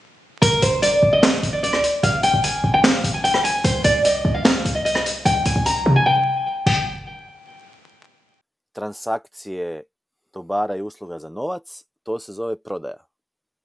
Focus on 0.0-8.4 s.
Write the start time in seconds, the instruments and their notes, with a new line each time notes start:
0.42 808-style bass G1, nylon-string guitar A#4, closed hi-hat
0.62 808-style bass G1, nylon-string guitar C5, closed hi-hat
0.82 nylon-string guitar D5, closed hi-hat
1.03 808-style bass G1
1.13 nylon-string guitar D#5
1.23 nylon-string guitar D#5, snare, clap, closed hi-hat
1.43 808-style bass G1, closed hi-hat
1.53 nylon-string guitar D5
1.63 nylon-string guitar D5, closed hi-hat
1.73 808-style bass D2, cross-stick
1.84 closed hi-hat
2.03 808-style bass G1, nylon-string guitar F5, closed hi-hat
2.23 nylon-string guitar G5, closed hi-hat
2.33 808-style bass G1
2.43 nylon-string guitar G#5, closed hi-hat
2.64 808-style bass G1
2.74 nylon-string guitar G5
2.84 nylon-string guitar F5, snare, clap, closed hi-hat
3.04 808-style bass G1, closed hi-hat
3.14 nylon-string guitar G#5
3.24 nylon-string guitar G5, closed hi-hat
3.34 cross-stick
3.44 808-style bass G#1, nylon-string guitar G#5, closed hi-hat
3.64 808-style bass C2, nylon-string guitar C5, closed hi-hat
3.84 808-style bass C2, nylon-string guitar D5, closed hi-hat
4.05 nylon-string guitar D#5, closed hi-hat
4.25 808-style bass C2
4.34 nylon-string guitar F5
4.45 nylon-string guitar F5, snare, clap, closed hi-hat
4.65 808-style bass C2, closed hi-hat
4.75 nylon-string guitar D#5
4.85 nylon-string guitar D#5, closed hi-hat
4.95 cross-stick
5.06 closed hi-hat
5.25 808-style bass C2, nylon-string guitar G5, closed hi-hat
5.45 808-style bass C2, nylon-string guitar G#5, closed hi-hat
5.56 808-style bass C2
5.66 nylon-string guitar A#5, closed hi-hat
5.86 808-style bass C3
5.96 nylon-string guitar G#5
6.06 nylon-string guitar G5
6.66 808-style bass G1, nylon-string guitar G5, crash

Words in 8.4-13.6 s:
transakcije dobara i usluga za novac, to se zove prodaja.